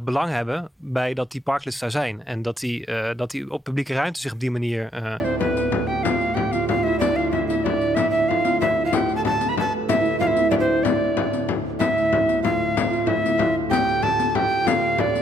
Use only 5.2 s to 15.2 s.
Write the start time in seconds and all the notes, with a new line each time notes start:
Already playing: D2 A2 D4 E4
5.24 C4 C5, riq
5.39 B3 B4, frame drum
5.57 riq
5.72 frame drum
5.87 G4 G5
6.03 F4 F5, riq, frame drum
6.21 riq
6.34 G4 G5, frame drum
6.52 F4 F5, riq
6.68 F4 F5, frame drum
6.83 E4 E5
7.00 D4 D5, riq, frame drum
7.16 F4 F5
7.31 E4 E5, frame drum
7.47 E4 E5, riq
7.64 D4 D5, frame drum
7.81 riq
7.95 D2 E4 E5, riq, frame drum
7.99 A2
8.10 E5
8.14 riq
8.28 F4 F5, frame drum
8.45 F4, riq
8.61 E4 E5, frame drum
8.85 F4 F5
8.93 G4 G5, riq, frame drum
9.09 riq
9.15 A4 A5
9.25 A4 A5, frame drum
9.41 riq
9.49 B4 B5
9.57 A4 A5, frame drum
9.88 E4 E5, riq, frame drum
10.01 E4
10.05 riq
10.19 F4 F5, frame drum
10.27 E4 E5
10.37 riq
10.51 D4 D5, frame drum
10.59 C4 C5
10.83 D4 D5, riq, frame drum
11.17 frame drum
11.33 riq
11.49 frame drum
11.65 frame drum
11.79 D2 A2 E4 E5, riq, frame drum
11.98 riq
12.13 frame drum
12.29 riq
12.43 F4 F5, frame drum
12.77 riq, frame drum
12.90 F4, riq
13.06 E4 E5, frame drum
13.26 riq
13.38 F4, frame drum
13.69 G4 G5, riq, frame drum
13.89 riq
14.03 A4 A5, frame drum
14.20 riq
14.30 A5
14.35 G4 G5, frame drum
14.64 F4 F5, riq, frame drum
14.83 frame drum
14.98 D4 D5, frame drum
15.15 riq